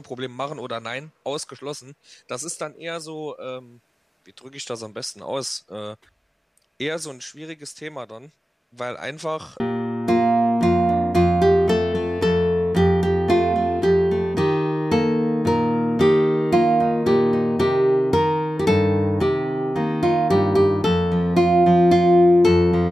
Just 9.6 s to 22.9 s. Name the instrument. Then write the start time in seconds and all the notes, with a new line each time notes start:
nylon-string guitar
Already playing: A#2 F4 G4
10.08 A#3 F4
10.61 F2 F4
10.89 D4
11.15 F2 F4
11.42 G4
11.68 A3 A4
11.95 A3
12.21 F2 A4
12.75 F2 G4
13.03 G4
13.28 A3 F4
13.56 A3
13.82 F2 G4
14.11 A3
14.37 D#3 G4
14.91 A#3 A4
15.45 A#2 A#4
15.99 D#3 G4
16.52 A#3 F4
16.80 D#4
17.06 A#2 G4
17.33 D#4
17.59 C3 G4
18.13 D#3 A#4
18.59 G4
18.67 G2 A4
19.20 C3 G4
19.76 D#3 A#3
20.03 D#4 F4
20.30 G2 G4
20.55 G4
20.84 F2 A4
21.12 F3
21.36 F4
21.66 F3
21.91 F4
22.45 F2 A4
22.73 F3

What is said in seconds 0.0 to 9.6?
Problem machen oder nein, ausgeschlossen. Das ist dann eher so, ähm, wie drücke ich das am besten aus? Äh, eher so ein schwieriges Thema dann, weil einfach,